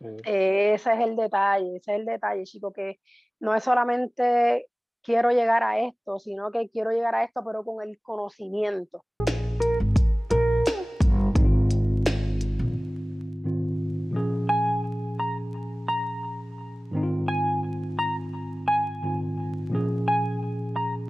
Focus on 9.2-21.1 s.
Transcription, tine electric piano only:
11.33 G#2 D#3 C4
11.38 D#4
11.45 F4
13.44 G#2 D#3 C4 F4
14.11 A#2 F3 C#4
14.16 G#4
16.91 G#2 D#3 C4
16.96 D#4
17.03 F4
19.03 G#2 D#3 C4 F4
19.70 A#2 F3 C#4
19.74 G#4

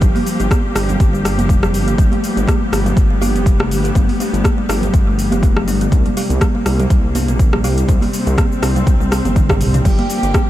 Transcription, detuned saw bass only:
0.02 G1
0.40 G1
0.76 G1
1.00 G1
1.38 F1
1.74 G1
1.98 G1
2.37 G1
2.72 G1
2.97 G1
3.35 F1
3.71 G1
3.95 G1
4.33 G1
4.69 G1
4.94 G1
5.32 F1
5.67 G1
5.92 C2
6.30 C2
6.66 C2
6.90 C2
7.28 A#1
7.64 C2
7.89 C2
8.27 C2
8.63 C2
8.87 C2
9.25 G1
9.61 C2
9.85 G1
10.23 G1

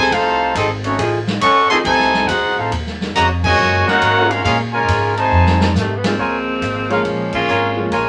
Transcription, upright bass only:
Already playing: C#2
0.12 C2
0.55 G#1
0.98 A1
1.41 C#2
1.70 muted upright bass stroke
1.85 C2
2.28 C#2
2.42 C2
2.56 A1
2.71 D#2
3.15 F2
3.57 F#2
4.01 G#2
4.45 A#2
4.88 G#2
5.31 F2
5.74 G#2
6.18 C#2
6.61 G#1
7.05 A#1
7.48 G#1
7.92 A#1

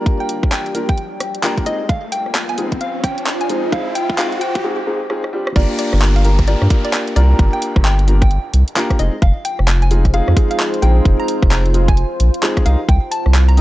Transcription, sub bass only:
5.56 G1
5.93 G1
6.62 G2
7.16 C2
7.39 G1
7.76 G1
8.54 C2
8.99 F1
9.22 F1
9.59 F1
10.28 F2
10.83 A#1
11.05 F1
11.42 F1
12.20 A#1
12.66 C2
12.89 C2
13.26 C2

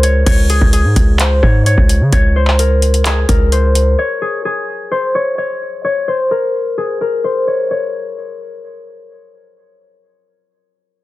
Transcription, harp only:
Already playing: G#4 A#4
0.03 C#5
0.26 C#5
0.50 G#4
0.73 G#4
1.20 C5
1.43 C#5
1.66 C#5
2.13 C#5
2.36 C5
2.59 A#4
3.06 G#4
3.29 A#4
3.52 C5
3.99 C#5
4.22 G#4
4.45 G#4
4.91 C5
5.15 C#5
5.38 C#5
5.85 C#5
6.08 C5
6.31 A#4
6.78 G#4
7.01 A#4
7.24 C5
7.47 C#5
7.71 C#5

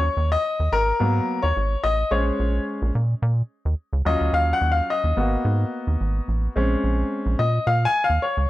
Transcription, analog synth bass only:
0.17 D#2
0.60 D#2
0.72 G#1
1.01 G#2
1.44 D#2
1.57 G#1
1.84 A1
2.11 A#1
2.39 A#1
2.82 A#1
2.95 A#2
3.22 A#2
3.65 D#2
3.93 C#2
4.06 D#2
4.21 D2
4.33 D#2
4.61 D#2
5.04 D#2
5.17 G#1
5.45 G#2
5.87 D#2
6.01 G#1
6.28 A1
6.56 A#1
6.84 A#1
7.26 A#1
7.39 A#2
7.67 A#2
8.10 D#2
8.37 C#2

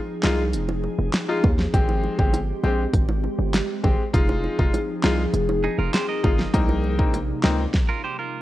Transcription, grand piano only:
0.24 G#3 D#4 F4
1.29 G#3 D#4 F4
1.74 G#3 C4 G4
2.18 G#3 C4 G4
2.64 G#3 C4 G4
3.83 G#3 C4 G4
4.13 G#3 D#4 F4
4.59 G#3 D#4 F4
5.04 G#3 D#4 F4
6.24 G#3 D#4 F4
6.53 A#3 C4 D#4
6.98 A#3 C4 D#4
7.43 A#3 C4 D#4

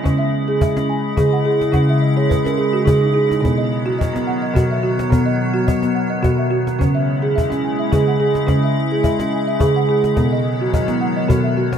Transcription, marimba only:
Already playing: E5
0.03 C#3 C#4
0.18 E5
0.48 G#4
0.62 E5
0.77 C#4
0.89 G#5
1.17 C#3 G#4
1.33 F#5
1.45 G#4
1.73 C#3 C#4 F#5
1.89 E5
2.02 D#5
2.17 G#4 C#5
2.29 B4
2.45 C#4 A#4
2.58 G#4
2.73 F#4
2.85 C#3 E4 G#4
3.01 D#4
3.14 E4 G#4
3.29 D#4
3.41 B2 B3
3.58 D#5
3.86 F#4
3.99 D#5
4.13 B3
4.27 F#5
4.42 D#5
4.54 B2 F#4
4.71 E5
4.83 F#4
5.10 B2 B3
5.26 D#5
5.54 F#4
5.67 D#5
5.82 B3
5.95 F#5
6.10 D#5
6.22 B2 F#4
6.38 E5
6.51 F#4
6.79 C#3 C#4
6.95 E5
7.22 G#4
7.36 E5
7.50 C#4
7.65 G#5
7.79 E5
7.92 C#3 G#4
8.08 F#5
8.20 G#4
8.47 C#3 C#4
8.63 E5
8.92 G#4
9.04 E5
9.19 C#4
9.32 G#5
9.47 E5
9.60 C#3 G#4
9.76 F#5
9.89 G#4
10.16 B2 B3
10.32 D#5
10.61 F#4
10.73 D#5
10.88 B3
11.01 F#5
11.16 D#5
11.28 B2 F#4
11.44 E5
11.57 F#4

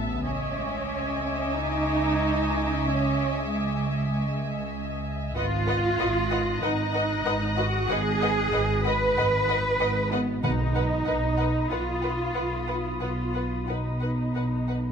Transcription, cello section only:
Already playing: B3
0.25 C#4
1.54 D#4
2.82 C#4
3.46 G#3
5.36 F4
6.63 D#4
7.58 F#4
7.90 G#4
8.86 B4
10.12 B3
10.44 D#4
11.71 F4
13.02 F4
13.69 D#4

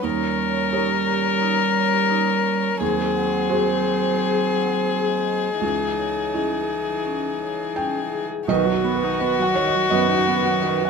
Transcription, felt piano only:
0.03 D#2
0.73 G4 A#4 C#5
2.80 D#2
3.49 F#4 G#4 C5
5.61 C#2
6.34 E4 G#4 D#5
7.76 G5
8.48 B1 D#5
8.72 F#4
8.96 B4
9.19 D#5
9.42 F#5
9.55 C#5
9.67 D#5
9.90 F#2 D#5
10.14 F#4
10.37 B4
10.62 D#5
10.85 F#5

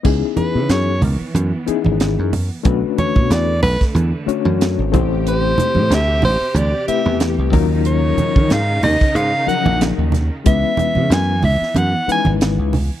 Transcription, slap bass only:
0.05 C#2
0.38 muted slap bass stroke
0.55 C#3
0.69 F#2
1.01 C#2
1.21 muted slap bass stroke
1.35 F#2
1.68 muted slap bass stroke
1.86 G#1
2.19 F#2
2.65 B1
2.98 muted slap bass stroke
3.16 B2
3.30 E2
3.63 B1
3.81 muted slap bass stroke
3.95 E2
4.27 muted slap bass stroke
4.45 F#2
4.79 G#1
4.94 A1
5.76 A2
5.90 D2
6.23 A1
6.54 D2
6.88 muted slap bass stroke
7.06 E2
7.38 C2
7.53 D#2
8.17 muted slap bass stroke
8.36 D#3
8.51 G#2
8.83 D#2
9.15 G#2
9.47 muted slap bass stroke
9.65 A#1
9.98 D#2
10.46 C#2
10.79 muted slap bass stroke
10.96 C#3
11.10 F#2
11.43 C#2
11.61 muted slap bass stroke
11.76 F#2
12.08 muted slap bass stroke
12.26 G#1
12.58 C#2

